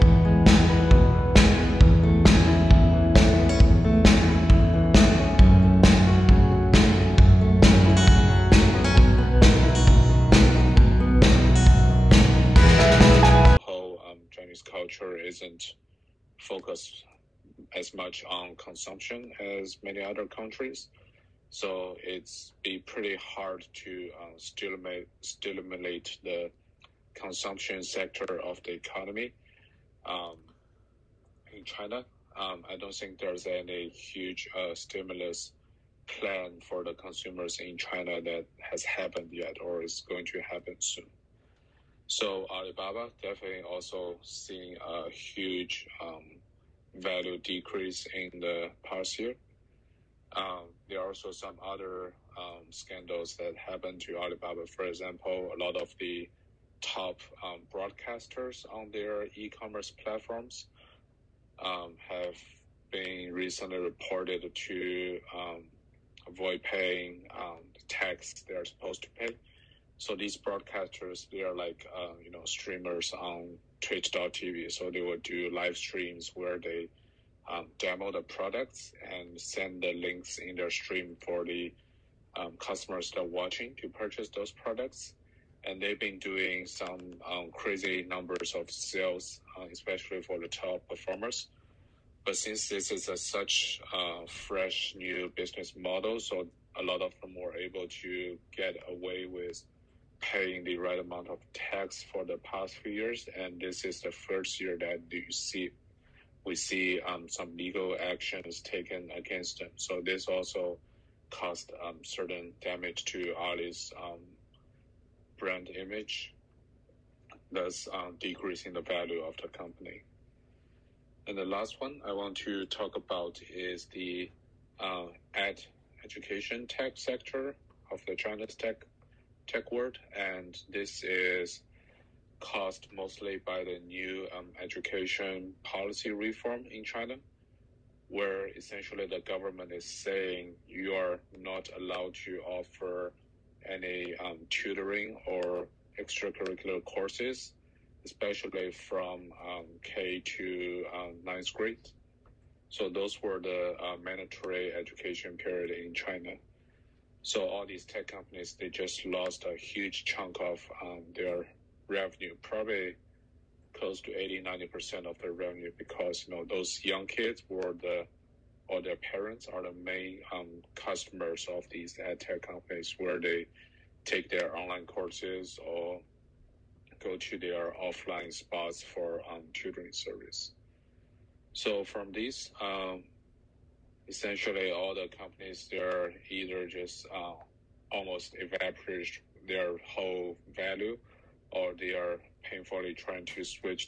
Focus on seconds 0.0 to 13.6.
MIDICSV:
0, 0, Header, 1, 6, 480
1, 0, Start_track
1, 0, Key_signature, 4, "major"
1, 0, Tempo, 448096
1, 18, Time_signature, 4, 2, 24, 8
1, 14536, End_track
2, 0, Start_track
2, 0, Title_t, "Upright piano"
2, 0, Program_c, 0, 0
2, 13452, Note_on_c, 0, 71, 81
2, 13696, Note_on_c, 0, 76, 61
2, 13914, Note_off_c, 0, 71, 0
2, 13930, Note_on_c, 0, 71, 64
2, 14169, Note_on_c, 0, 80, 76
2, 14395, Note_off_c, 0, 71, 0
2, 14411, Note_on_c, 0, 71, 75
2, 14536, Note_off_c, 0, 71, 0
2, 14536, Note_off_c, 0, 76, 0
2, 14536, Note_off_c, 0, 80, 0
2, 14536, End_track
3, 0, Start_track
3, 0, Title_t, "Steel-string acoustic guitar"
3, 0, Program_c, 1, 25
3, 13451, Note_on_c, 1, 52, 76
3, 13456, Note_on_c, 1, 59, 73
3, 13458, Note_on_c, 1, 64, 72
3, 13462, Note_on_c, 1, 68, 82
3, 13675, Note_off_c, 1, 68, 0
3, 13687, Note_off_c, 1, 64, 0
3, 13688, Note_on_c, 1, 68, 55
3, 13693, Note_off_c, 1, 52, 0
3, 13696, Note_off_c, 1, 59, 0
3, 13700, Note_on_c, 1, 64, 45
3, 13707, Note_on_c, 1, 59, 48
3, 13917, Note_off_c, 1, 59, 0
3, 13919, Note_on_c, 1, 52, 73
3, 13920, Note_off_c, 1, 64, 0
3, 13923, Note_off_c, 1, 68, 0
3, 13930, Note_on_c, 1, 59, 69
3, 13932, Note_on_c, 1, 64, 84
3, 13936, Note_on_c, 1, 68, 86
3, 14400, Note_off_c, 1, 59, 0
3, 14401, Note_off_c, 1, 52, 0
3, 14406, Note_on_c, 1, 52, 59
3, 14412, Note_on_c, 1, 59, 67
3, 14414, Note_off_c, 1, 68, 0
3, 14417, Note_off_c, 1, 64, 0
3, 14421, Note_on_c, 1, 64, 64
3, 14429, Note_on_c, 1, 68, 64
3, 14536, Note_off_c, 1, 52, 0
3, 14536, Note_off_c, 1, 59, 0
3, 14536, Note_off_c, 1, 64, 0
3, 14536, Note_off_c, 1, 68, 0
3, 14536, End_track
4, 0, Start_track
4, 0, Title_t, "Steel-string acoustic guitar"
4, 0, Program_c, 2, 25
4, 0, Note_on_c, 2, 52, 51
4, 0, Note_on_c, 2, 59, 50
4, 27, Note_on_c, 2, 40, 64
4, 266, Note_on_c, 2, 56, 48
4, 490, Note_off_c, 2, 59, 0
4, 503, Note_on_c, 2, 59, 50
4, 745, Note_on_c, 2, 71, 46
4, 976, Note_on_c, 2, 47, 46
4, 1202, Note_off_c, 2, 52, 0
4, 1207, Note_on_c, 2, 52, 49
4, 1216, Note_off_c, 2, 47, 0
4, 1443, Note_off_c, 2, 56, 0
4, 1456, Note_on_c, 2, 56, 41
4, 1679, Note_off_c, 2, 59, 0
4, 1692, Note_on_c, 2, 59, 48
4, 1907, Note_off_c, 2, 56, 0
4, 1911, Note_off_c, 2, 71, 0
4, 1929, Note_off_c, 2, 40, 0
4, 1933, Note_on_c, 2, 40, 60
4, 1934, Note_off_c, 2, 59, 0
4, 2177, Note_on_c, 2, 57, 51
4, 2420, Note_on_c, 2, 61, 47
4, 2649, Note_on_c, 2, 64, 48
4, 2890, Note_off_c, 2, 40, 0
4, 2895, Note_on_c, 2, 40, 48
4, 3127, Note_off_c, 2, 52, 0
4, 3132, Note_on_c, 2, 52, 47
4, 3375, Note_off_c, 2, 57, 0
4, 3379, Note_on_c, 2, 57, 43
4, 3618, Note_off_c, 2, 61, 0
4, 3622, Note_on_c, 2, 59, 48
4, 3740, Note_off_c, 2, 59, 0
4, 3740, Note_on_c, 2, 61, 41
4, 3825, Note_off_c, 2, 52, 0
4, 3855, Note_off_c, 2, 40, 0
4, 3857, Note_off_c, 2, 61, 0
4, 3874, Note_on_c, 2, 40, 61
4, 4113, Note_off_c, 2, 57, 0
4, 4117, Note_on_c, 2, 57, 47
4, 4357, Note_on_c, 2, 61, 52
4, 4572, Note_off_c, 2, 64, 0
4, 4593, Note_on_c, 2, 64, 48
4, 4818, Note_off_c, 2, 40, 0
4, 4831, Note_on_c, 2, 40, 44
4, 5073, Note_on_c, 2, 52, 51
4, 5327, Note_off_c, 2, 57, 0
4, 5331, Note_on_c, 2, 57, 44
4, 5557, Note_off_c, 2, 61, 0
4, 5562, Note_on_c, 2, 61, 47
4, 5755, Note_off_c, 2, 52, 0
4, 5775, Note_off_c, 2, 40, 0
4, 5780, Note_on_c, 2, 42, 58
4, 5784, Note_off_c, 2, 64, 0
4, 6023, Note_off_c, 2, 57, 0
4, 6027, Note_on_c, 2, 57, 46
4, 6252, Note_off_c, 2, 61, 0
4, 6256, Note_on_c, 2, 61, 51
4, 6504, Note_on_c, 2, 66, 49
4, 6744, Note_on_c, 2, 49, 42
4, 6978, Note_on_c, 2, 54, 53
4, 6980, Note_off_c, 2, 49, 0
4, 7217, Note_off_c, 2, 57, 0
4, 7230, Note_on_c, 2, 57, 46
4, 7457, Note_off_c, 2, 61, 0
4, 7470, Note_on_c, 2, 61, 49
4, 7670, Note_off_c, 2, 42, 0
4, 7675, Note_off_c, 2, 57, 0
4, 7675, Note_off_c, 2, 61, 0
4, 7694, Note_on_c, 2, 42, 66
4, 7940, Note_on_c, 2, 57, 46
4, 8180, Note_on_c, 2, 61, 50
4, 8412, Note_off_c, 2, 66, 0
4, 8417, Note_on_c, 2, 64, 52
4, 8449, Note_off_c, 2, 54, 0
4, 8532, Note_off_c, 2, 64, 0
4, 8532, Note_on_c, 2, 66, 43
4, 8649, Note_on_c, 2, 49, 46
4, 8874, Note_on_c, 2, 54, 51
4, 8894, Note_off_c, 2, 49, 0
4, 9115, Note_off_c, 2, 57, 0
4, 9128, Note_on_c, 2, 57, 41
4, 9357, Note_off_c, 2, 61, 0
4, 9361, Note_on_c, 2, 59, 46
4, 9472, Note_off_c, 2, 59, 0
4, 9472, Note_on_c, 2, 61, 36
4, 9585, Note_off_c, 2, 57, 0
4, 9587, Note_on_c, 2, 47, 70
4, 9588, Note_off_c, 2, 42, 0
4, 9605, Note_off_c, 2, 61, 0
4, 9616, Note_off_c, 2, 66, 0
4, 9836, Note_on_c, 2, 59, 53
4, 10081, Note_on_c, 2, 63, 48
4, 10315, Note_on_c, 2, 64, 52
4, 10347, Note_off_c, 2, 54, 0
4, 10443, Note_off_c, 2, 64, 0
4, 10443, Note_on_c, 2, 66, 44
4, 10563, Note_off_c, 2, 47, 0
4, 10573, Note_on_c, 2, 42, 50
4, 10809, Note_on_c, 2, 51, 49
4, 11056, Note_off_c, 2, 59, 0
4, 11060, Note_on_c, 2, 59, 46
4, 11285, Note_off_c, 2, 63, 0
4, 11298, Note_on_c, 2, 63, 48
4, 11505, Note_off_c, 2, 51, 0
4, 11507, Note_off_c, 2, 42, 0
4, 11510, Note_off_c, 2, 63, 0
4, 11531, Note_off_c, 2, 66, 0
4, 11531, Note_on_c, 2, 47, 65
4, 11782, Note_off_c, 2, 59, 0
4, 11786, Note_on_c, 2, 59, 52
4, 12019, Note_on_c, 2, 63, 51
4, 12256, Note_on_c, 2, 64, 46
4, 12376, Note_off_c, 2, 64, 0
4, 12376, Note_on_c, 2, 66, 44
4, 12494, Note_off_c, 2, 47, 0
4, 12499, Note_on_c, 2, 42, 48
4, 12739, Note_on_c, 2, 51, 46
4, 12981, Note_off_c, 2, 59, 0
4, 12995, Note_on_c, 2, 59, 43
4, 13208, Note_off_c, 2, 63, 0
4, 13221, Note_on_c, 2, 63, 48
4, 13428, Note_off_c, 2, 42, 0
4, 13428, Note_off_c, 2, 51, 0
4, 13430, Note_off_c, 2, 63, 0
4, 13436, Note_off_c, 2, 59, 0
4, 13455, Note_off_c, 2, 66, 0
4, 14536, End_track
5, 0, Start_track
5, 0, Title_t, "Fingered electric bass"
5, 0, Program_c, 3, 33
5, 17, Note_on_c, 3, 40, 54
5, 1897, Note_off_c, 3, 40, 0
5, 1934, Note_on_c, 3, 40, 64
5, 3816, Note_off_c, 3, 40, 0
5, 3855, Note_on_c, 3, 40, 54
5, 5737, Note_off_c, 3, 40, 0
5, 5778, Note_on_c, 3, 42, 64
5, 7660, Note_off_c, 3, 42, 0
5, 7699, Note_on_c, 3, 42, 61
5, 9581, Note_off_c, 3, 42, 0
5, 9614, Note_on_c, 3, 35, 59
5, 11498, Note_off_c, 3, 35, 0
5, 11540, Note_on_c, 3, 35, 66
5, 13419, Note_off_c, 3, 35, 0
5, 13455, Note_on_c, 3, 40, 85
5, 13651, Note_off_c, 3, 40, 0
5, 13700, Note_on_c, 3, 35, 76
5, 14479, Note_off_c, 3, 35, 0
5, 14536, End_track
6, 0, Start_track
6, 0, Title_t, "Drums"
6, 19, Note_on_c, 9, 36, 90
6, 126, Note_off_c, 9, 36, 0
6, 497, Note_on_c, 9, 38, 96
6, 498, Note_on_c, 9, 36, 72
6, 604, Note_off_c, 9, 38, 0
6, 605, Note_off_c, 9, 36, 0
6, 975, Note_on_c, 9, 36, 79
6, 1082, Note_off_c, 9, 36, 0
6, 1452, Note_on_c, 9, 38, 91
6, 1455, Note_on_c, 9, 36, 73
6, 1559, Note_off_c, 9, 38, 0
6, 1562, Note_off_c, 9, 36, 0
6, 1935, Note_on_c, 9, 36, 84
6, 2042, Note_off_c, 9, 36, 0
6, 2414, Note_on_c, 9, 38, 90
6, 2419, Note_on_c, 9, 36, 68
6, 2521, Note_off_c, 9, 38, 0
6, 2526, Note_off_c, 9, 36, 0
6, 2899, Note_on_c, 9, 36, 78
6, 3006, Note_off_c, 9, 36, 0
6, 3380, Note_on_c, 9, 36, 78
6, 3380, Note_on_c, 9, 38, 92
6, 3487, Note_off_c, 9, 36, 0
6, 3487, Note_off_c, 9, 38, 0
6, 3859, Note_on_c, 9, 36, 92
6, 3966, Note_off_c, 9, 36, 0
6, 4336, Note_on_c, 9, 38, 92
6, 4338, Note_on_c, 9, 36, 72
6, 4443, Note_off_c, 9, 38, 0
6, 4445, Note_off_c, 9, 36, 0
6, 4818, Note_on_c, 9, 36, 79
6, 4925, Note_off_c, 9, 36, 0
6, 5297, Note_on_c, 9, 36, 74
6, 5297, Note_on_c, 9, 38, 94
6, 5404, Note_off_c, 9, 36, 0
6, 5404, Note_off_c, 9, 38, 0
6, 5776, Note_on_c, 9, 36, 90
6, 5883, Note_off_c, 9, 36, 0
6, 6250, Note_on_c, 9, 38, 97
6, 6254, Note_on_c, 9, 36, 70
6, 6357, Note_off_c, 9, 38, 0
6, 6361, Note_off_c, 9, 36, 0
6, 6736, Note_on_c, 9, 36, 79
6, 6843, Note_off_c, 9, 36, 0
6, 7215, Note_on_c, 9, 36, 72
6, 7217, Note_on_c, 9, 38, 95
6, 7322, Note_off_c, 9, 36, 0
6, 7324, Note_off_c, 9, 38, 0
6, 7694, Note_on_c, 9, 36, 92
6, 7801, Note_off_c, 9, 36, 0
6, 8167, Note_on_c, 9, 38, 98
6, 8172, Note_on_c, 9, 36, 76
6, 8274, Note_off_c, 9, 38, 0
6, 8279, Note_off_c, 9, 36, 0
6, 8650, Note_on_c, 9, 36, 84
6, 8757, Note_off_c, 9, 36, 0
6, 9124, Note_on_c, 9, 38, 96
6, 9131, Note_on_c, 9, 36, 74
6, 9231, Note_off_c, 9, 38, 0
6, 9238, Note_off_c, 9, 36, 0
6, 9613, Note_on_c, 9, 36, 90
6, 9721, Note_off_c, 9, 36, 0
6, 10090, Note_on_c, 9, 38, 90
6, 10095, Note_on_c, 9, 36, 77
6, 10198, Note_off_c, 9, 38, 0
6, 10202, Note_off_c, 9, 36, 0
6, 10577, Note_on_c, 9, 36, 86
6, 10685, Note_off_c, 9, 36, 0
6, 11057, Note_on_c, 9, 38, 99
6, 11059, Note_on_c, 9, 36, 73
6, 11164, Note_off_c, 9, 38, 0
6, 11166, Note_off_c, 9, 36, 0
6, 11539, Note_on_c, 9, 36, 81
6, 11647, Note_off_c, 9, 36, 0
6, 12019, Note_on_c, 9, 36, 70
6, 12020, Note_on_c, 9, 38, 93
6, 12126, Note_off_c, 9, 36, 0
6, 12128, Note_off_c, 9, 38, 0
6, 12496, Note_on_c, 9, 36, 83
6, 12603, Note_off_c, 9, 36, 0
6, 12976, Note_on_c, 9, 36, 75
6, 12978, Note_on_c, 9, 38, 94
6, 13083, Note_off_c, 9, 36, 0
6, 13085, Note_off_c, 9, 38, 0
6, 13453, Note_on_c, 9, 36, 102
6, 13453, Note_on_c, 9, 38, 33
6, 13453, Note_on_c, 9, 49, 97
6, 13560, Note_off_c, 9, 36, 0
6, 13560, Note_off_c, 9, 38, 0
6, 13560, Note_off_c, 9, 49, 0
6, 13576, Note_on_c, 9, 38, 33
6, 13683, Note_off_c, 9, 38, 0
6, 13700, Note_on_c, 9, 38, 30
6, 13807, Note_off_c, 9, 38, 0
6, 13822, Note_on_c, 9, 38, 26
6, 13929, Note_off_c, 9, 38, 0
6, 13931, Note_on_c, 9, 38, 105
6, 13932, Note_on_c, 9, 36, 80
6, 14038, Note_off_c, 9, 38, 0
6, 14039, Note_off_c, 9, 36, 0
6, 14055, Note_on_c, 9, 38, 33
6, 14162, Note_off_c, 9, 38, 0
6, 14175, Note_on_c, 9, 38, 31
6, 14282, Note_off_c, 9, 38, 0
6, 14410, Note_on_c, 9, 36, 96
6, 14410, Note_on_c, 9, 38, 31
6, 14517, Note_off_c, 9, 36, 0
6, 14517, Note_off_c, 9, 38, 0
6, 14536, End_track
0, 0, End_of_file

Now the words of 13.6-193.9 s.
whole um, Chinese culture isn't focused as much on consumption as many other countries. So it's be pretty hard to uh, stimulate stimulate the consumption sector of the economy um, in China. Um, I don't think there's any huge uh, stimulus plan for the consumers in China that has happened yet or is going to happen soon. So Alibaba definitely also seeing a huge um, value decrease in the past year. Um, there are also some other um, scandals that happened to Alibaba. For example, a lot of the top um, broadcasters on their e-commerce platforms um, have been recently reported to um, avoid paying um, the tax they're supposed to pay. So these broadcasters, they are like uh, you know streamers on Twitch.tv. So they will do live streams where they um, demo the products and send the links in their stream for the um, customers that are watching to purchase those products. And they've been doing some um, crazy numbers of sales, uh, especially for the top performers. But since this is a such uh, fresh new business model, so a lot of them were able to get away with paying the right amount of tax for the past few years. And this is the first year that you see we see um, some legal actions taken against them. So this also caused um, certain damage to Ali's um, brand image, thus um, decreasing the value of the company. And the last one I want to talk about is the uh, ed education tech sector of the China's tech tech world, and this is caused mostly by the new um, education policy reform in China, where essentially the government is saying you are not allowed to offer any um, tutoring or extracurricular courses, especially from um, K to um, ninth grade. So those were the uh, mandatory education period in China. So all these tech companies, they just lost a huge chunk of um, their revenue, probably close to 80, 90% of their revenue because, you know, those young kids were the, or their parents are the main um, customers of these edtech companies where they take their online courses or go to their offline spots for um, tutoring service. So from this, um, essentially all the companies, they're either just uh, almost evaporate their whole value or they are painfully trying to switch